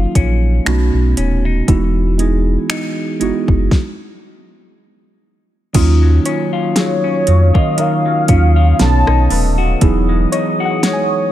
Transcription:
Already playing: D#3 F3 F#3 A#3 C#4 D#4 F4
0.15 A#1 C#4, kick, closed hi-hat
0.65 B1 B2 A3 B3 C#4 D#4 F#4, finger snap, closed hi-hat
0.94 B1
1.17 D#1 C#4, closed hi-hat
1.45 D#4
1.67 E1 E3 G#3 B3 D#4 E4 F#4, kick, closed hi-hat
2.18 G#3 B3 D#4 E4 G#4, closed hi-hat
2.70 D#4, finger snap, closed hi-hat
3.20 F#1 G#3 B3 D#4 E4 F#4, closed hi-hat
3.48 F#1, kick
3.71 kick, snare
5.73 D#2 D#3 F#3 A#3 C#4 D#4 F4 C#5 F5 D#6, kick, closed hi-hat, crash
6.02 F#3
6.25 C#4 C#5, closed hi-hat
6.53 F4
6.76 F#3 G#4 C#5, snare, closed hi-hat
7.04 C#4
7.27 F2 F#3, closed hi-hat
7.54 D#3 F4 D#5, kick
7.78 D#3 A#4 F5, closed hi-hat
8.06 F#3
8.28 D#2 F#3 A#3 C#4 D#4 F4, kick, closed hi-hat
8.56 F4
8.79 B1 B2 F#3 B3 C#4 D#4 A4 A5 D#6, snare, closed hi-hat
9.07 B1 D#4, cross-stick
9.30 D#1 A3 B4, open hi-hat
9.58 F#4
9.80 E1 E3 F#3 B3 D#4 E4 G#4 F#5, kick, closed hi-hat
10.09 G#3
10.32 D#4 C#5, closed hi-hat
10.60 F#4
10.65 F#5
10.83 G#3 C#5, snare, closed hi-hat
10.93 G#5

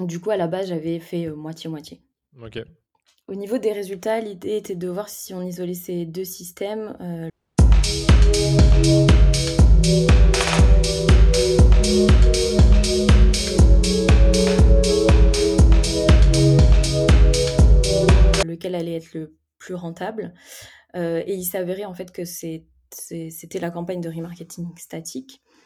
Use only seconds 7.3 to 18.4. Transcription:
7.59 C#3 E4 G#4 B4 D#5, kick, shaker
7.72 snare
7.84 open hi-hat, shaker
8.09 kick, snare, shaker
8.22 closed hi-hat
8.34 open hi-hat, shaker
8.59 kick, open hi-hat
8.72 snare
8.84 open hi-hat, shaker
9.09 kick, snare, shaker
9.34 open hi-hat, shaker
9.47 closed hi-hat
9.59 E3 F#4 G4 D5, kick, shaker
9.84 open hi-hat, shaker
10.09 kick, snare, shaker
10.34 snare, open hi-hat, shaker
10.41 snare, shaker
10.47 snare, shaker
10.53 snare, shaker
10.59 kick, shaker
10.84 open hi-hat, shaker
11.09 kick, snare, shaker
11.34 snare, open hi-hat, shaker
11.59 G#3 A#4 D#5, kick, shaker
11.72 snare
11.84 open hi-hat, shaker
12.09 kick, snare, shaker
12.22 closed hi-hat
12.34 open hi-hat, shaker
12.59 kick, open hi-hat
12.72 snare
12.84 open hi-hat, shaker
13.09 kick, snare, shaker
13.34 F#3 E4 G#4 A4 C#5, open hi-hat, shaker
13.47 closed hi-hat
13.59 kick, shaker
13.84 open hi-hat, shaker
14.09 kick, snare, shaker
14.34 open hi-hat, shaker
14.47 snare
14.59 kick, shaker
14.84 open hi-hat, shaker
15.09 kick, snare, shaker
15.34 snare, open hi-hat, shaker
15.59 C#3 B4 D#5, kick, shaker
15.72 snare
15.84 open hi-hat, shaker
16.09 kick, snare, shaker
16.22 closed hi-hat
16.34 open hi-hat, shaker
16.59 kick, open hi-hat
16.72 snare
16.84 open hi-hat, shaker
17.09 kick, snare, shaker
17.34 open hi-hat, shaker
17.47 closed hi-hat
17.59 E3 F#4 G4 D5, kick, shaker
17.84 open hi-hat, shaker
18.09 kick, snare, shaker
18.34 snare, open hi-hat, shaker

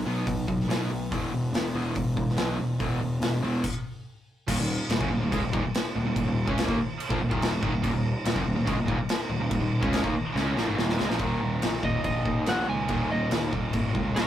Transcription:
0.06 B1 B2 F#3 B3
0.27 B1 B2 F#3, kick, open hi-hat
0.48 B1 B2 F#3, kick
0.60 snare
0.68 B1 B2 F#3 B3, snare, open hi-hat
0.90 B1 B2 F#3
1.12 E1 E2 B2 E3, kick, open hi-hat
1.32 E1 E2 B2
1.53 E1 E2 B2, snare, open hi-hat
1.75 E1 E2 B2 E3
1.95 E1 E2 B2, kick, open hi-hat
2.17 E1 E2 B2, kick
2.29 snare
2.37 B1 E2 B2 E3, snare, open hi-hat
2.58 E1 E2 B2
2.80 E1 E2 B2 E3, kick, open hi-hat
3.01 E1 E2 B2
3.21 E1 E2 B2, snare, open hi-hat
3.42 E1 E2 B2 E3
3.64 kick, crash
4.48 D#1 D#2 A#2, kick, crash
4.58 D#1 D#2 A#2
4.89 D#1 D#2 A#2, snare, crash
5.01 F#1 F#2 C#3, kick
5.11 D#1 D#2 A#2
5.21 D#1 D#2 A#2
5.32 C#2 C#3 G#3, kick, crash
5.42 D#1 D#2 A#2
5.53 D#1 D#2 A#2, kick
5.64 muted picked electric bass stroke, muted distorted electric guitar stroke, muted overdriven electric guitar stroke
5.74 snare, crash
5.96 D#1 D#2 A#2
6.05 D#1 D#2 A#2
6.16 D#1 D#2 A#2, kick, crash
6.26 D#1 D#2 A#2
6.47 C#2 C#3 G#3 C#4, kick
6.58 snare, crash
6.68 D#2 D#3 A#3, kick
6.78 muted picked electric bass stroke, muted distorted electric guitar stroke, muted overdriven electric guitar stroke
7.00 crash
7.10 A#1 A#2 F3, kick
7.20 D#1 D#2 A#2
7.31 D#1 D#2 A#2 D#3, kick
7.42 snare, crash
7.51 D#1 D#2 A#2
7.63 G#1 G#2 D#3, kick
7.72 D#1 D#2 A#2
7.82 D#1 D#2 A#2 D#4 A#4 D#5, kick, crash
7.94 D#1 D#2 A#2
8.25 D#1 D#2 A#2, snare, crash
8.35 F#1 F#2 C#3, kick
8.45 D#1 D#2 A#2
8.56 D#1 D#2 A#2
8.67 C#2 C#3 G#3, kick, crash
8.77 D#1 D#2 A#2
8.88 D#1 D#2 A#2, kick
8.98 muted distorted electric guitar stroke, muted picked electric bass stroke, muted overdriven electric guitar stroke
9.09 snare, crash
9.29 D#1 D#2 A#2
9.40 D#1 D#2 A#2
9.51 D#1 D#2 A#2, kick, crash
9.61 D#1 D#2 A#2
9.82 C#2 C#3 G#3 C#4, kick
9.93 snare, crash
10.03 D#2 D#3 A#3, kick
10.12 muted distorted electric guitar stroke, muted picked electric bass stroke, muted overdriven electric guitar stroke
10.35 C#2 C#3 G#3 C#4, snare
10.56 A#1 A#2 F3, snare
10.67 G#1 G#2 D#3
10.77 D#1 D#2 A#2 D#3, snare
10.89 snare
10.99 C#2 C#3 G#3, snare
11.09 A#1 A#2 F3, snare
11.19 D#1 D#2 A#2 D#3 D#4 A#4 D#5, kick, crash
11.41 D#1 D#2 A#2
11.62 A#1 D#2 A#2, snare, crash
11.82 D#1 D#2 A#2 D#5, kick
12.04 A#1 D#2 A#2 D#5, kick, crash
12.25 D#2 A#2, kick
12.46 A#1 D#2 A#2 D#3 F#5, snare, crash
12.68 C#2 D#2 A#2 G#5
12.88 D#1 D#2 A#2 D#3, kick, crash
13.10 D#1 D#2 A#2 D#5
13.31 D#2 A#2, snare, crash
13.52 D#1 D#2 A#2, kick
13.73 G#1 D#2 A#2, kick, crash
13.95 C#2 D#2 A#2, kick
14.16 D#1 D#2 A#2 D#3 A#4 C#5, snare, crash

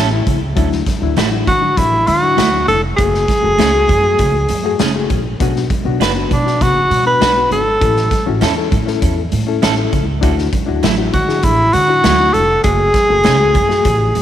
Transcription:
Already playing: A1
0.11 A3 C#4 E4
0.27 C#2, kick, closed hi-hat, high conga, low conga
0.56 D2 F#3 D4 E4, kick, closed hi-hat, muted conga
0.72 snare
0.86 kick, snare, closed hi-hat, high conga
1.01 D2 F#3 D4 E4
1.16 A1 A3 E4 F#4, snare, closed hi-hat
1.31 F#3 D4 E4, high conga
1.47 D3 F#4, kick, closed hi-hat, muted conga, high conga, low conga
1.61 F#3 D4 F#4
1.77 A1 E4, kick, closed hi-hat, muted conga
2.07 D3 F#4, closed hi-hat, muted conga, high conga
2.22 F#3 D4 E4
2.37 D2 A3 E4 F#4, snare, closed hi-hat, muted conga, high conga
2.52 F#3 D4 E4
2.68 F1 A4, closed hi-hat, muted conga, high conga, low conga
2.97 F#1 A3 F#4 G#4, kick, closed hi-hat, muted conga
3.14 snare
3.28 kick, snare, closed hi-hat, muted conga, high conga
3.43 F#1 A3 F#4 A4
3.58 C#2 A3 C#4 G#4, snare, closed hi-hat
3.72 A3 F#4 G#4, high conga
3.89 F#2, kick, closed hi-hat, high conga, low conga
4.03 A3 F#4 G#4
4.19 C#2, kick, closed hi-hat, muted conga
4.49 F#2, closed hi-hat, high conga
4.64 A3 F#4 G#4
4.79 F#1 A3 C#4 G#4, snare, closed hi-hat, high conga
4.95 A3 F#4 G#4
5.10 A#1, kick, closed hi-hat, high conga, low conga
5.40 B1 B3 D4 F#4, kick, closed hi-hat
5.56 snare
5.70 kick, closed hi-hat, muted conga, high conga
5.84 B1 B3 D4 F#4
6.00 F#1 D4 F#4 B4, snare, closed hi-hat
6.15 B3 D4 F#4, high conga
6.31 B2 D4, kick, closed hi-hat, muted conga, high conga, low conga
6.45 B3 D4 F#4, snare
6.61 F#1 F#4, kick, closed hi-hat
6.90 B2, closed hi-hat, high conga
7.05 B3 D4 F#4 B4
7.20 B1 D4 F#4 B4, snare, closed hi-hat, muted conga, high conga
7.35 B3 D4 F#4
7.51 G#1 A4, closed hi-hat, high conga, low conga
7.80 A1 C#4 E4 A4, kick, closed hi-hat, muted conga
7.96 snare
8.11 kick, snare, closed hi-hat, high conga
8.26 A1 C#4 E4 F#4
8.41 E2 C#4 E4 A4, snare, closed hi-hat
8.56 C#4 E4 A4, high conga
8.71 A2, kick, closed hi-hat, high conga, low conga
8.86 C#4 E4 A4, snare
9.02 E2, kick, closed hi-hat
9.32 A2, closed hi-hat, high conga
9.47 C#4 E4 A4
9.62 A1 C#4 E4 A4, snare, closed hi-hat, muted conga, high conga
9.76 C#4 E4 A4
9.93 C#2, kick, closed hi-hat, high conga, low conga
10.21 D2 D4 E4 F#4, kick, closed hi-hat
10.38 snare
10.53 kick, closed hi-hat, high conga
10.67 D2 D4 E4 F#4
10.83 A1 F#3 A3 E4, snare, closed hi-hat
10.97 D4 E4 F#4, high conga
11.13 D3 F#4, kick, closed hi-hat, muted conga, high conga, low conga
11.27 D4 E4 G#4, snare
11.43 A1 E4, kick, closed hi-hat, muted conga
11.73 D3 F#4, closed hi-hat, muted conga, high conga
11.88 D4 E4 F#4
12.03 D2 F#3 A3 E4, snare, closed hi-hat, high conga
12.17 D4 E4 F#4
12.34 F1 A4, closed hi-hat, high conga, low conga
12.63 F#1 A3 F#4 G#4, kick, closed hi-hat, muted conga
12.94 kick, snare, closed hi-hat, high conga
13.09 F#1 A3 F#4 A4
13.24 C#2 A3 C#4 G#4, snare, closed hi-hat
13.38 A3 F#4 G#4, high conga
13.54 F#2, kick, closed hi-hat, high conga, low conga
13.69 A3 F#4 G#4, snare
13.85 A1, kick, closed hi-hat, low conga
14.15 A2, closed hi-hat, muted conga, high conga

